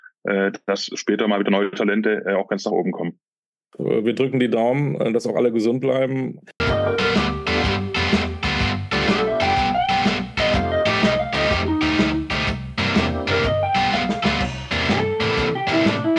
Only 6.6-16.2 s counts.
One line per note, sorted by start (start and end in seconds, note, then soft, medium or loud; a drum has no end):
6.66 6.88 G1 medium
6.66 6.95 A3 medium
6.66 6.96 B3 medium
6.66 6.96 D4 medium
6.66 6.96 F4 medium
6.66 6.96 G4 medium
6.66 6.84 D#5 medium
6.66 kick loud
6.66 closed hi-hat medium
6.87 7.01 A#4 medium
6.98 7.10 B1 medium
6.98 7.25 G3 medium
6.98 7.25 B3 medium
6.98 7.25 F4 medium
6.98 7.25 A4 medium
6.98 7.16 A#4 medium
6.98 snare soft
6.98 closed hi-hat medium
7.15 7.36 D2 medium
7.15 8.57 G4 medium
7.15 snare loud
7.15 closed hi-hat medium
7.46 7.58 E2 medium
7.46 7.74 G3 medium
7.46 7.62 A3 medium
7.46 7.62 B3 medium
7.46 7.73 B3 medium
7.46 7.62 D4 medium
7.46 7.62 F4 medium
7.46 7.73 F4 medium
7.46 7.73 A4 medium
7.46 7.62 A4 medium
7.46 closed hi-hat medium
7.63 7.85 G2 medium
7.63 kick loud
7.63 snare soft
7.63 closed hi-hat medium
7.95 8.07 F2 medium
7.95 8.22 G3 medium
7.95 8.22 B3 medium
7.95 8.22 F4 medium
7.95 8.21 A4 medium
7.95 snare soft
7.95 closed hi-hat medium
8.12 8.33 E2 medium
8.12 snare loud
8.12 closed hi-hat medium
8.43 8.55 D2 medium
8.43 8.70 G3 medium
8.43 8.70 B3 medium
8.43 8.70 F4 medium
8.43 8.70 A4 medium
8.43 kick medium
8.43 snare soft
8.43 closed hi-hat medium
8.60 8.82 G1 medium
8.60 kick loud
8.60 closed hi-hat medium
8.91 9.03 D2 medium
8.91 9.19 G3 medium
8.91 9.54 A3 medium
8.91 9.54 B3 medium
8.91 9.19 B3 medium
8.91 9.54 D4 medium
8.91 9.18 F4 medium
8.91 9.54 F4 medium
8.91 9.54 G4 medium
8.91 9.18 A4 medium
8.91 closed hi-hat medium
9.08 9.30 B1 medium
9.08 9.25 A4 medium
9.08 snare medium
9.08 closed hi-hat medium
9.27 9.42 E5 medium
9.40 9.52 F1 medium
9.40 9.68 G3 medium
9.40 9.67 B3 medium
9.40 9.67 F4 medium
9.40 9.67 A4 medium
9.40 9.73 G5 medium
9.40 closed hi-hat medium
9.57 9.78 B1 medium
9.57 kick medium
9.57 closed hi-hat medium
9.75 10.00 G5 loud
9.88 10.00 B1 medium
9.88 10.16 G3 medium
9.88 10.16 B3 medium
9.88 10.16 F4 medium
9.88 10.15 A4 medium
9.88 closed hi-hat medium
10.05 10.26 B1 medium
10.05 snare loud
10.05 closed hi-hat medium
10.37 10.48 B1 medium
10.37 10.55 G3 medium
10.37 10.54 B3 medium
10.37 10.54 F4 medium
10.37 10.54 A4 medium
10.37 10.54 D#5 loud
10.37 kick medium
10.37 closed hi-hat medium
10.52 10.75 F1 loud
10.52 10.82 A3 medium
10.52 10.82 C4 medium
10.52 10.82 D#4 medium
10.52 10.82 F4 medium
10.52 10.83 G4 medium
10.52 10.70 F5 medium
10.52 kick loud
10.52 closed hi-hat medium
10.72 10.86 D#5 medium
10.85 10.96 A1 medium
10.85 11.12 F3 medium
10.85 11.12 A3 medium
10.85 11.12 D#4 medium
10.85 11.12 G4 medium
10.85 11.02 G4 medium
10.85 closed hi-hat medium
11.02 11.23 C2 medium
11.02 11.19 D#5 medium
11.02 snare loud
11.02 closed hi-hat medium
11.19 11.34 F5 medium
11.33 11.44 D2 medium
11.33 11.60 F3 medium
11.33 11.48 A3 medium
11.33 11.60 A3 medium
11.33 11.48 C4 medium
11.33 11.48 D#4 medium
11.33 11.60 D#4 medium
11.33 11.49 F4 medium
11.33 11.60 G4 medium
11.33 11.49 G4 medium
11.33 11.50 D#5 medium
11.33 closed hi-hat medium
11.51 11.72 F2 medium
11.51 11.66 G4 medium
11.51 kick loud
11.51 closed hi-hat medium
11.68 12.14 D#4 medium
11.81 11.92 D#2 medium
11.81 12.09 F3 medium
11.81 12.08 A3 medium
11.81 12.08 D#4 medium
11.81 12.08 G4 medium
11.81 closed hi-hat medium
11.98 12.20 D2 medium
11.98 snare loud
11.98 closed hi-hat medium
12.30 12.41 D2 medium
12.30 12.48 F3 medium
12.30 12.47 A3 medium
12.30 12.47 D#4 medium
12.30 12.47 G4 medium
12.30 kick medium
12.30 snare soft
12.30 closed hi-hat medium
12.47 12.68 C2 medium
12.47 kick loud
12.47 closed hi-hat medium
12.78 12.90 G2 medium
12.78 13.05 C3 medium
12.78 13.05 E3 medium
12.78 13.04 A#3 medium
12.78 13.04 D4 medium
12.78 closed hi-hat medium
12.94 13.16 E2 medium
12.94 13.43 A#3 medium
12.94 13.43 C4 medium
12.94 13.43 D4 medium
12.94 13.44 E4 medium
12.94 13.43 G4 medium
12.94 snare loud
12.94 closed hi-hat medium
13.26 13.38 F#1 medium
13.26 13.44 C3 medium
13.26 13.44 E3 medium
13.26 13.44 A#3 medium
13.26 13.44 D4 medium
13.26 closed hi-hat medium
13.31 13.45 A#4 medium
13.43 13.65 G1 medium
13.43 13.60 D#5 medium
13.43 kick loud
13.43 closed hi-hat medium
13.63 13.92 G5 medium
13.75 13.86 B1 medium
13.75 14.02 G3 medium
13.75 14.02 B3 medium
13.75 14.01 F4 medium
13.75 14.01 A4 medium
13.75 closed hi-hat soft
13.91 14.12 B1 medium
13.91 14.39 F5 medium
13.91 snare medium
14.09 snare medium
14.23 14.34 D2 medium
14.23 14.41 G3 medium
14.23 14.40 B3 medium
14.23 14.40 F4 medium
14.23 14.40 A4 medium
14.23 snare loud
14.40 14.61 C2 medium
14.40 kick medium
14.40 crash loud
14.71 14.83 E2 medium
14.71 14.98 C3 medium
14.71 14.98 E3 medium
14.71 14.98 A#3 medium
14.71 14.98 D4 medium
14.71 closed hi-hat medium
14.88 15.09 G2 medium
14.88 15.52 A4 medium
14.88 snare medium
14.88 closed hi-hat medium
15.19 15.31 A2 medium
15.19 15.47 C3 medium
15.19 15.47 E3 medium
15.19 15.46 A#3 medium
15.19 15.46 D4 medium
15.19 closed hi-hat medium
15.37 15.58 C3 medium
15.37 kick medium
15.37 snare soft
15.37 closed hi-hat medium
15.55 15.70 G4 medium
15.67 15.79 A#2 medium
15.67 15.95 C3 medium
15.67 15.94 E3 medium
15.67 15.94 A#3 medium
15.67 15.94 D4 medium
15.67 closed hi-hat medium
15.72 15.86 E4 medium
15.84 16.06 A2 medium
15.84 16.02 D4 medium
15.84 snare medium
15.84 closed hi-hat medium
16.04 16.18 E4 medium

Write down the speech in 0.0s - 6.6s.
äh, dass später mal wieder neue Talente äh, auch ganz nach oben kommen. Wir drücken die Daumen, äh, dass auch alle gesund bleiben.